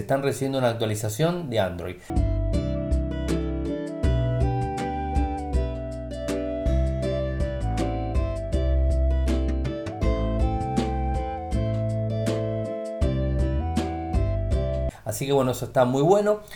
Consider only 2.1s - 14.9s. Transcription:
Already playing: F#5
2.14 G1 G3 D4 E4 C5, kick, shaker
2.19 E5
2.52 C2 E3 G3 D4 E4 D5 E5, kick, shaker
2.91 kick, shaker
3.11 B4
3.28 C3 E3 G3 D4 E4 A4, cross-stick, clap, shaker
3.65 G3 D4 E4 A4 D5, shaker
3.87 E5, shaker
4.03 B1 B3 D4 G4 B4, kick, shaker
4.40 D4 G4 B4 G5, kick, shaker
4.61 D2, shaker
4.77 B3 D4 G4 B4, cross-stick, clap, shaker
5.14 D2 D4 G4 A4 B4, kick, shaker
5.38 F#5, shaker
5.53 B1 B3 D4 G4 B4 E5, kick, shaker
5.74 cross-stick
5.92 shaker
6.11 D5 E5, shaker
6.28 B3 D4 G4 B4, cross-stick, clap, shaker
6.66 C2 E4 G4 D5, kick, crash
6.86 shaker
7.02 C4 E4 G4 D5, shaker
7.11 E5
7.19 D5
7.40 E4 G4 B4 D5, kick, shaker
7.61 A1 F#5, shaker
7.77 C4 E4 G4 D5, cross-stick, clap, shaker
8.14 G1 E4 G4 C5 D5 E5, kick, shaker
8.36 shaker
8.52 C2 C4 E4 G4 D5 E5, kick, shaker
8.90 kick, shaker
9.10 B4
9.26 C4 E4 G4 A4 D5, snare, clap
9.48 high tom
9.64 E4 G4 A4 D5, mid tom
9.86 E5, floor tom
9.92 F#5
9.99 A1 A3 E4 C5 E5, kick, splash
10.04 A4 C5
10.39 E4 A4 C5 G5, kick, shaker
10.60 C2, shaker
10.77 A3 E4 A4 C5, snare, clap, shaker
11.14 E2 E4 A4 B4 C5, kick, shaker
11.37 F#5
11.51 A1 A3 E4 A4 C5 E5, kick, shaker
11.73 snare
11.89 shaker
12.10 D5 E5
12.26 A3 E4 A4 C5, snare, clap, shaker
12.64 E4 A4 C5, shaker
12.85 shaker
13.01 C2 C4 E4 G4 D5 E5, kick, shaker
13.06 D5
13.39 E4 G4 B4 D5, kick, shaker
13.60 E2 F#5
13.76 C4 E4 G4 D5, snare, clap, shaker
14.13 G1 E4 G4 C5 D5 E5, kick, shaker
14.51 C2 C4 E4 G4 D5 E5, kick, shaker
14.72 snare

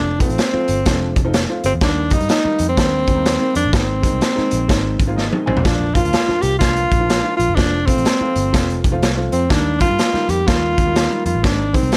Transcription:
Already playing: F1 D4 F4
0.19 F3 A3 C4 D#4, kick, closed hi-hat
0.29 A1, closed hi-hat
0.38 snare, closed hi-hat
0.53 F3 A3 C4 F4, muted picked electric bass stroke
0.68 G1, closed hi-hat
0.86 F1 F3 A3 C4 D4, kick, snare, closed hi-hat
1.16 F1, kick, closed hi-hat
1.25 F3 A3 C4 D#4
1.34 snare, closed hi-hat
1.49 F3 A3 C4 F4
1.64 G1 C4, closed hi-hat
1.74 E2
1.81 D#2 D#3 G3 A#3 D4 D#4, kick, snare, closed hi-hat
2.10 D#3 G3 A#3 D#4, kick, closed hi-hat
2.20 G2, closed hi-hat
2.29 D#4, snare, closed hi-hat
2.44 D#3 G3 A#3 D#4, muted picked electric bass stroke
2.59 F2, closed hi-hat
2.69 C4
2.77 D#2 D#3 G3 A#3 D4, kick, snare, closed hi-hat
3.07 D#2, kick, closed hi-hat
3.15 D#3 G3 A#3 D#4
3.25 snare, closed hi-hat
3.39 D#3 G3 A#3 C4
3.55 F2 D4, closed hi-hat
3.65 A1
3.72 G#1 D#3 G#3 C4 D#4, kick, snare, closed hi-hat
4.02 D#3 G#3 C4 D#4, kick, closed hi-hat
4.13 C2
4.21 snare, closed hi-hat
4.35 D#3 G#3 C4 D#4, muted picked electric bass stroke, snare
4.51 A#1, closed hi-hat
4.68 G#1 D#3 G#3 C4 D#4, kick, snare, closed hi-hat
4.99 G#1, kick, closed hi-hat
5.07 D#3 G#3 C4 F4
5.16 D#5, snare
5.30 D#3 G#3 C4 D#4, high tom
5.46 A#1 C4 G#5, mid tom
5.56 B1, floor tom
5.64 A#1 F3 A#3 D4 F4, kick, snare, closed hi-hat
5.94 F3 A#3 D4 F4, kick, closed hi-hat
6.05 D2, closed hi-hat
6.13 snare, closed hi-hat
6.27 F3 A#3 D4 F4, muted picked electric bass stroke, snare
6.41 C2 G4, closed hi-hat
6.59 F3 A#3 D4 F4, kick, snare, closed hi-hat
6.76 closed hi-hat
6.92 A#1, kick, closed hi-hat
6.99 F3 A#3 D4 F4
7.10 snare, closed hi-hat
7.23 F3 A#3 D4 F4
7.37 A#1 F4, closed hi-hat
7.49 F#1
7.55 F1 F3 A3 C4 D4 F4, kick, snare, closed hi-hat
7.86 F3 A3 C4 F4, kick, closed hi-hat
7.97 A1, closed hi-hat
8.05 snare, closed hi-hat
8.20 F3 A3 C4 F4, muted picked electric bass stroke
8.36 G1, closed hi-hat
8.52 F1 F3 A3 C4 F4, kick, snare, closed hi-hat
8.70 closed hi-hat
8.84 F1, kick, closed hi-hat
8.91 F3 A3 C4 F4
9.02 C2, snare, closed hi-hat
9.16 F3 A3 C4 F4
9.32 F2 C4, closed hi-hat
9.49 D#2 D#3 G3 A#3 D4 D#4, kick, snare, closed hi-hat
9.79 D#3 G3 A#3 D4 F4, kick, closed hi-hat
9.91 G2
9.99 snare, closed hi-hat
10.13 D#3 G3 A#3 D#4, muted picked electric bass stroke, snare
10.29 F2 G4, closed hi-hat
10.46 D#2 D#3 G3 A#3 D#4 F4, kick, snare, closed hi-hat
10.78 D#2, kick, closed hi-hat
10.86 D#3 G3 A#3 D#4
10.96 snare, closed hi-hat
11.09 D#3 G3 A#3 D#4
11.26 F2 F4, closed hi-hat
11.35 A1
11.42 D#3 G#3 C4 D4 D#4, kick, snare, closed hi-hat
11.73 D#3 G#3 C4 D#4, kick, closed hi-hat
11.83 C2, closed hi-hat
11.92 snare, closed hi-hat

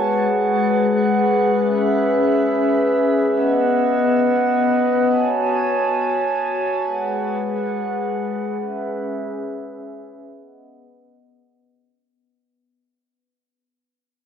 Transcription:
Already playing: G#3 G#4 B4 F#5
1.58 C#4 E5
3.33 B3 D#5 F#5
5.09 F#4 C#5 G#5 A5
6.84 G#3 G#4 B4 F#5
8.59 C#4 G#4 E5
10.34 B3 D#5 F#5

